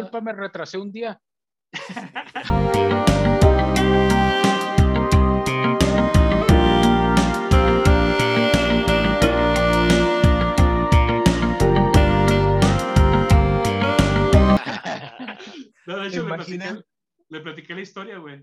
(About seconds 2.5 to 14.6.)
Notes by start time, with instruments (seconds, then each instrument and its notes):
Already playing: slap bass G1, grand piano G3 A#3 D4 F4, tenor saxophone A#3, analog synth pad G4 F5 A#5
2.74 slap bass G2, muted clean electric guitar stroke, closed hi-hat
2.91 clean electric guitar A#3, tenor saxophone D4
3.07 slap bass G1, snare, closed hi-hat
3.25 clean electric guitar A#3
3.41 slap bass C2, grand piano G3 C4 D#4 G4, tenor saxophone D#4, analog synth pad D#5 C6, muted clean electric guitar stroke, kick, closed hi-hat
3.59 clean electric guitar G3
3.76 clean electric guitar C4, tenor saxophone G4, closed hi-hat
3.94 muted clean electric guitar stroke
4.10 clean electric guitar A#3, closed hi-hat
4.44 clean electric guitar G3, snare, closed hi-hat
4.61 closed hi-hat
4.78 slap bass C2, muted clean electric guitar stroke, kick, closed hi-hat
4.96 clean electric guitar A#3
5.12 slap bass C2, clean electric guitar C4, kick, closed hi-hat
5.46 slap bass C3, muted clean electric guitar stroke, closed hi-hat
5.64 clean electric guitar A#3
5.81 slap bass C2, tenor saxophone D#4, snare, closed hi-hat
5.98 clean electric guitar A#3
6.14 slap bass A1, muted clean electric guitar stroke, kick, closed hi-hat
6.32 clean electric guitar G3
6.42 tenor saxophone A4
6.48 slap bass A#1, grand piano G3 A#3 D4 F4, clean electric guitar G3, analog synth pad G4 F5 A#5, tenor saxophone G4, kick, closed hi-hat
6.66 muted clean electric guitar stroke
6.83 clean electric guitar A#3, closed hi-hat
7.17 clean electric guitar G3, snare, closed hi-hat
7.34 closed hi-hat
7.51 slap bass A#1, tenor saxophone C4, muted clean electric guitar stroke, kick, closed hi-hat
7.68 clean electric guitar A#3
7.85 slap bass A#1, clean electric guitar C4, tenor saxophone D4, kick, closed hi-hat
8.19 slap bass A#2, muted clean electric guitar stroke, closed hi-hat
8.37 clean electric guitar A#3
8.53 slap bass A#1, snare, closed hi-hat
8.70 clean electric guitar A#3
8.87 slap bass A1, tenor saxophone D4, muted clean electric guitar stroke, closed hi-hat
9.04 clean electric guitar G3
9.21 slap bass A#1, grand piano F3 A#3 D4 F4, clean electric guitar A#3, tenor saxophone D4, analog synth pad F4 D5, closed hi-hat
9.39 muted clean electric guitar stroke
9.56 clean electric guitar C4, closed hi-hat
9.73 closed hi-hat
9.90 clean electric guitar A#3, snare, closed hi-hat
10.23 slap bass A#1, muted clean electric guitar stroke, kick, closed hi-hat
10.41 clean electric guitar A#3
10.58 slap bass A#1, clean electric guitar C4, kick, closed hi-hat
10.92 slap bass A#2, muted clean electric guitar stroke, kick, closed hi-hat
11.09 clean electric guitar A#3
11.26 slap bass A#1, snare, closed hi-hat
11.42 clean electric guitar A#3
11.60 slap bass F#1, grand piano F3 A#3 D4 G4, muted clean electric guitar stroke, closed hi-hat
11.76 clean electric guitar G3
11.93 slap bass G1, grand piano G3 A#3 D4 F4, clean electric guitar G3, tenor saxophone D4, analog synth pad G4 F5, kick, closed hi-hat
12.11 muted clean electric guitar stroke
12.28 clean electric guitar A#3, tenor saxophone D4, closed hi-hat
12.62 clean electric guitar G3, tenor saxophone C4, snare, closed hi-hat
12.79 closed hi-hat
12.96 slap bass G1, muted clean electric guitar stroke, kick, closed hi-hat
13.13 clean electric guitar A#3
13.30 slap bass G1, tenor saxophone A#3, clean electric guitar C4, kick, closed hi-hat
13.65 slap bass G2, muted clean electric guitar stroke, closed hi-hat
13.82 clean electric guitar A#3, tenor saxophone D4
13.99 slap bass G1, snare, closed hi-hat
14.16 clean electric guitar A#3
14.32 slap bass C2, grand piano G3 C4 D#4 G4, tenor saxophone D#4, analog synth pad D#5 C6, muted clean electric guitar stroke, kick, closed hi-hat
14.50 clean electric guitar G3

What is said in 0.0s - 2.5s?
culpa me retrasé un día.